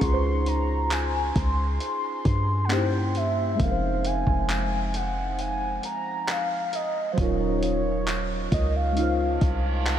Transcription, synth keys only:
0.00 2.65 C#4 medium
0.00 2.66 D#4 medium
0.00 2.64 G#4 medium
0.04 2.67 F4 medium
0.04 0.10 B4 medium
0.13 2.72 C5 medium
2.68 3.58 A#3 medium
2.68 3.59 C#4 medium
2.68 2.77 D#4 soft
2.68 3.60 G4 medium
2.73 3.61 C5 medium
2.77 3.63 E4 medium
3.55 7.11 G#3 medium
3.55 7.13 C4 medium
3.60 7.15 F3 medium
3.60 7.14 D#4 medium
3.65 3.68 A#4 medium
3.71 7.19 C5 medium
7.13 8.91 F#3 medium
7.13 8.92 C#4 medium
7.18 8.93 D#4 medium
7.18 8.94 F4 medium
7.23 8.96 A#4 medium
8.92 9.99 G#3 medium
8.92 9.99 C#4 medium
8.97 9.99 D#4 medium
8.97 9.99 F4 medium
9.02 9.99 C5 medium

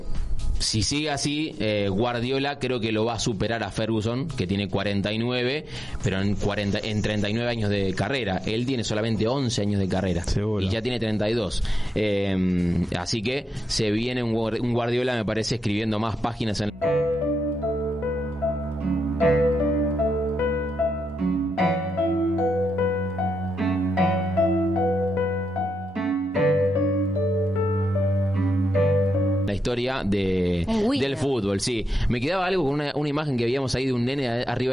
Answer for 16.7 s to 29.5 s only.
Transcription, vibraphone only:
16.82 17.08 B4 medium
17.22 17.48 D4 medium
17.62 17.87 A4 soft
18.81 19.07 C#4 medium
19.20 19.46 B4 medium
19.60 19.86 D4 medium
20.00 20.26 A4 medium
21.19 21.45 C#4 medium
21.58 21.85 C#5 medium
21.98 22.24 E4 medium
22.38 22.64 B4 medium
23.57 23.83 C#4 medium
23.97 24.23 C#5 medium
24.37 24.63 E4 medium
24.76 25.02 B4 medium
25.95 26.22 C#4 medium
26.36 26.61 B4 medium
26.76 27.01 D4 medium
27.15 27.41 A4 medium
28.34 28.60 C#4 medium
28.74 29.00 B4 medium
29.14 29.40 D4 soft

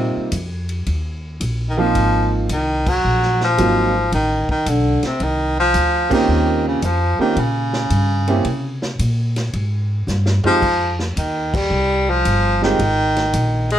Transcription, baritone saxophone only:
0.00 0.70 C3 loud
1.69 1.80 D#3 medium
1.78 2.32 F3 loud
2.53 2.90 D#3 medium
2.89 3.42 F#3 loud
3.44 4.09 F3 loud
4.14 4.47 D#3 loud
4.51 4.70 D#3 medium
4.69 5.04 D3 medium
5.06 5.25 C3 medium
5.23 5.59 D#3 loud
5.60 6.09 F3 loud
6.14 6.63 D#3 medium
6.68 6.86 C#3 medium
6.84 7.20 F3 medium
7.21 7.41 D#3 medium
7.39 9.00 C#3 medium
10.46 10.96 F3 loud
11.18 11.57 D#3 medium
11.55 12.11 G3 loud
12.10 12.63 F3 medium
12.64 13.67 D#3 loud
13.72 13.79 G#3 loud

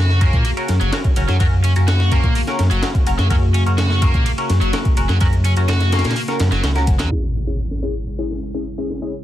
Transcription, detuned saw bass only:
0.00 0.30 F#2 medium
0.33 0.43 A#2 medium
0.69 0.79 F#2 loud
0.81 0.91 F#1 medium
1.17 1.27 F#1 medium
1.29 1.39 F#2 medium
1.41 1.73 F#2 loud
1.77 1.86 F#2 medium
1.88 2.21 F#2 medium
2.24 2.34 A#2 medium
2.59 2.69 F#2 loud
2.72 2.81 F#1 medium
3.07 3.17 F#1 medium
3.19 3.29 F#2 medium
3.31 3.63 F#2 loud
3.67 3.76 F#2 medium
3.78 4.11 F#2 medium
4.14 4.24 A#2 medium
4.50 4.60 F#2 loud
4.62 4.72 F#1 loud
4.97 5.07 F#1 medium
5.09 5.19 F#2 medium
5.21 5.54 F#2 loud
5.56 5.67 F#2 medium
5.69 6.01 F#2 medium
6.05 6.14 A#2 medium
6.40 6.50 F#2 loud
6.52 6.62 F#1 medium
6.64 6.89 C#2 loud
6.88 7.01 F#1 loud
7.00 7.10 E2 medium

